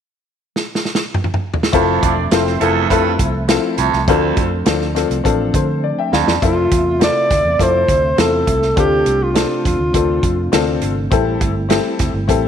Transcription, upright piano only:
1.72 C4 E4 F4 A4
2.31 C4 E4 F4 A4
2.60 C4 E4 F4 A4
2.90 C4 E4 F4 A4
3.48 C4 E4 F4 A4
4.08 C4 D4 F4 A4
4.65 C4 D4 F4 A4
4.95 C4 D4 F4 A4
5.24 C4 D4 F4 A4
5.55 A4 C5
5.84 D5
5.99 E5 G5
6.13 D5 F5
6.27 D5
6.42 C4 F4 A4 E5
6.99 C4 E4 F4 A4
7.58 C4 E4 F4 A4
8.17 C4 E4 F4 A4
8.76 C4 D4 F4 A4
9.34 C4 D4 F4 A4
9.93 C4 D4 F4 A4
10.52 C4 D4 F4 A4
11.11 C4 E4 G4 A4
11.69 C4 E4 G4 A4
12.28 C4 E4 G4 A4

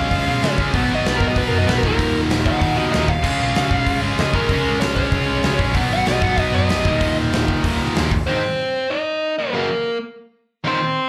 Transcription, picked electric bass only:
0.12 C#2
0.27 B2
0.43 C#3
0.59 C#2
0.74 B1
0.89 G#1
1.04 B1
1.21 G#2
1.36 B1
1.52 F#2
1.68 B1
1.83 D#1
1.99 D#1
2.14 D#1
2.30 D#1
2.46 C#2
2.62 D#1
2.77 C#2
2.93 D#2
3.08 D#1
3.24 C#2
3.40 B1
3.56 C#2
3.71 B1
3.87 C#2
4.02 G#1
4.19 C#2
4.34 G#1
4.49 C#2
4.65 C#2
4.81 C#2
4.97 B1
5.12 C#2
5.28 B1
5.44 C#2
5.60 A#1
5.75 B1
5.90 G#1
6.06 B1
6.22 G#2
6.38 B1
6.54 F#2
6.70 B1
6.85 D#1
7.01 D#1
7.17 D#1
7.33 D#1
7.48 C#2
7.64 D#1
7.80 C#2
7.96 D#2
8.12 D#1

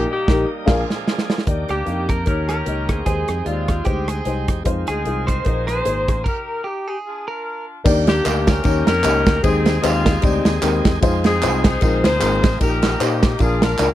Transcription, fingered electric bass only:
0.28 A#1
0.68 A#1
1.47 D#2
1.69 D2
1.87 F2
2.27 D#2
2.67 C#2
2.89 D2
3.07 D#2
3.29 F2
3.46 D#2
3.87 D2
4.26 C2
4.49 E2
4.66 F2
4.89 D2
5.06 C2
5.46 A#1
5.86 G#1
6.09 A1
7.86 D#2
8.26 D2
8.65 D#2
8.87 F2
9.04 C#2
9.27 D2
9.44 D#2
9.84 D#2
10.24 D2
10.45 D#2
10.63 D#2
10.85 E2
11.03 F2
11.43 C2
11.82 A#1
12.04 D2
12.21 G#1
12.44 A1
12.61 A#1
13.00 A#2
13.41 A#1
13.79 C#2

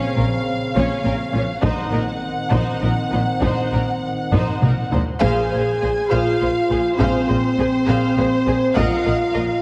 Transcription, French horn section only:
Already playing: C#3 C4
1.64 D#3 C4
5.21 G#4
6.11 F4
6.97 C4
8.77 F4

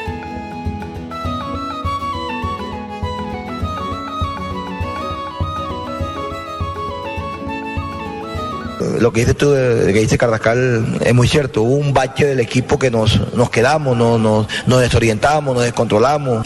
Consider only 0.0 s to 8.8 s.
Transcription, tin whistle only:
0.06 G#5
1.11 E6
1.26 D#6
1.42 C#6
1.55 E6
1.72 D#6
1.84 C#6
2.00 C#6
2.13 B5
2.29 A5
2.43 C#6
2.59 B5
2.72 G#5
2.89 G#5
3.02 B5
3.25 G#5
3.34 F#5
3.49 E6
3.63 D#6
3.80 C#6
3.93 E6
4.09 D#6
4.24 C#6
4.39 C#6
4.54 B5
4.71 A5
4.84 C#6
5.02 D#6
5.15 C#6
5.31 B5
5.43 D#6
5.65 C#6
5.71 B5
5.87 E6
6.02 D#6
6.17 C#6
6.31 E6
6.46 D#6
6.61 C#6
6.77 C#6
6.91 B5
7.06 A5
7.20 C#6
7.48 A5
7.64 A5
7.77 D#6
7.82 C#6
8.00 A5
8.06 G#5
8.23 E6
8.37 D#6
8.52 C#6
8.61 F#6
8.67 E6

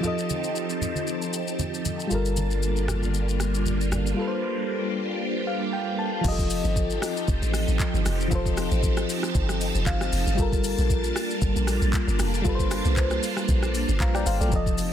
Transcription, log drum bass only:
6.25 F1
6.65 G1
7.28 F1
7.42 A1
7.68 A1
7.94 G1
8.06 F1
8.31 F1
8.71 A1
9.35 G1
9.75 F1
9.86 G1
10.12 F1
10.27 G1
10.38 G1
10.78 A#1
11.42 G1
11.56 A#1
11.82 A#1
12.08 G1
12.19 F1
12.45 G1
12.85 C2
13.49 A#1
13.89 G1
14.00 A#1
14.26 G1
14.40 A#1
14.52 F1

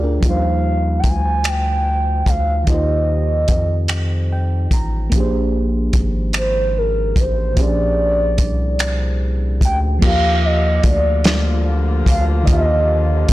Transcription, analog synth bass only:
Already playing: D2
0.24 D#2
1.05 D2
2.27 D2
2.68 D#2
3.49 F2
4.72 A1
5.13 A#1
5.95 G#1
7.17 A1
7.58 A#1
8.40 C2
9.62 D2
10.04 D#2
10.85 D2
12.07 D2
12.48 D#2

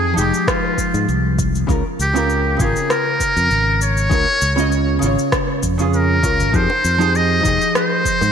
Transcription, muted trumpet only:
Already playing: G#4
0.18 G4
0.49 F4
2.01 G4
2.61 G#4
2.91 A#4
3.82 C#5
5.95 A#4
6.56 C5
7.16 D#5
7.76 C5

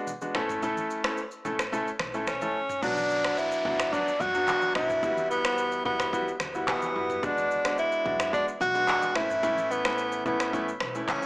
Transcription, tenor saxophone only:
2.28 C#4
2.83 D4
3.38 E4
3.92 D4
4.20 F#4
4.75 E4
5.30 B3
5.86 B3
6.68 B3
7.24 D4
7.79 E4
8.34 D4
8.61 F#4
9.16 E4
9.71 B3
10.26 B3
11.09 C#4

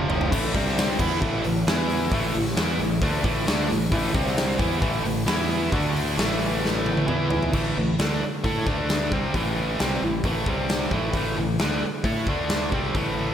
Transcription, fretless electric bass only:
0.11 F1
0.32 A1
0.55 C2
1.00 E2
1.23 A1
1.45 A1
1.67 E2
2.12 A1
2.35 A1
2.58 E2
2.80 A1
3.02 D2
3.24 A1
3.48 D2
3.71 A1
3.92 A1
4.15 C2
4.60 E2
4.83 A1
5.05 A1
5.28 E2
5.73 D2
6.17 A1
7.08 E2
7.53 A1
7.77 A1
8.00 D2
8.23 muted fretless electric bass stroke
8.45 A2
8.67 D2
9.12 C2
9.35 A1
9.81 C2
10.02 A1
10.24 A1
10.47 C2
10.92 A1
11.14 A1
11.38 A1
11.61 D2
11.84 muted fretless electric bass stroke
12.05 A2
12.28 D2
12.73 C2
12.95 A1

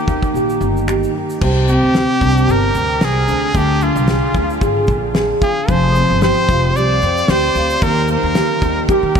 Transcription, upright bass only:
0.08 D#2
0.34 A#1
0.61 G1
1.41 C2
1.83 D2
2.21 C2
2.48 G1
2.75 D2
3.01 C2
3.28 D2
3.55 D2
3.96 C2
4.34 D2
4.61 G#1
4.88 A#1
5.68 F1
6.10 G1
6.49 F1
6.76 C2
7.02 F2
7.29 D2
7.55 D2
7.82 D#2
8.23 D#2
8.62 D#2
9.03 D#3
9.15 D#2

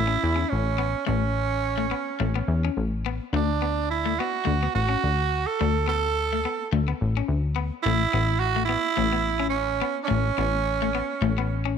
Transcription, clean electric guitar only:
0.07 C#4
0.36 C#4
0.78 B3
1.06 A3
1.78 A3
1.91 B3
2.20 A3
2.36 B3
2.65 C#4
3.06 B3
3.34 A3
3.62 B3
4.06 A3
4.20 B3
4.45 A3
4.63 B3
4.89 C#4
5.61 A3
5.88 B3
6.33 A3
6.45 B3
6.73 A3
6.88 B3
7.17 C#4
7.56 B3
7.86 A3
8.13 B3
8.56 A3
8.69 B3
8.97 A3
9.13 B3
9.39 C#4
9.82 B3
10.08 A3
10.38 B3
10.82 A3
10.95 B3
11.22 A3
11.38 B3
11.65 C#4

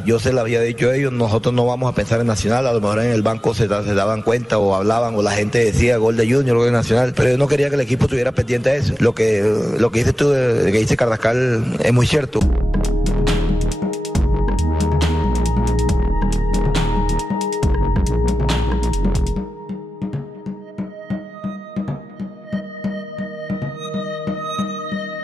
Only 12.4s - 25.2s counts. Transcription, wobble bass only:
12.41 D#1
14.15 F#1
14.59 D#2
15.24 A#1
15.89 D#1
17.63 F#1
18.06 A#1
18.93 F1

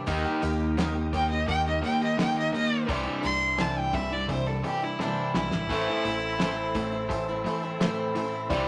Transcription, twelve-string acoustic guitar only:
0.06 D#3 A#3 D#4 G4
0.25 A#3 D#4 G4
0.42 D#3 A#3 D#4 G4
0.77 D#3 A#3 D#4 G4
0.96 A#3 D#4 G4
1.13 D#3 A#3 D#4 G4
1.32 A#3 D#4 G4
1.66 A#3 D#4 G4
1.85 D#3 A#3 D#4 G4
2.01 A#3 D#4 G4
2.20 D#3 A#3 D#4 G4
2.54 D#3 A#3 D#4 G4
2.89 C3 E3 G3 D4 E4
3.06 G3 D4 E4
3.22 E3 G3 D4 E4
3.58 C3 E3 G3 D4 E4
3.75 G3 D4 E4
3.92 E3 G3 D4 E4
4.12 G3 D4 E4
4.47 G3 D4 E4
4.65 E3 G3 D4 E4
4.82 G3 D4 E4
5.01 C3 E3 G3 D4 E4
5.37 E3 G3 D4 E4
5.72 A2 E3 A3 C4 E4
5.89 A3 C4 E4
6.04 E3 A3 C4 E4
6.41 A2 E3 A3 C4 E4
6.74 E3 A3 C4 E4
6.92 A3 C4 E4
7.28 A3 C4 E4
7.46 E3 A3 C4 E4
7.63 A3 C4 E4
7.81 A2 E3 A3 C4 E4
8.15 E3 A3 C4 E4
8.51 C3 E3 G3 D4 E4

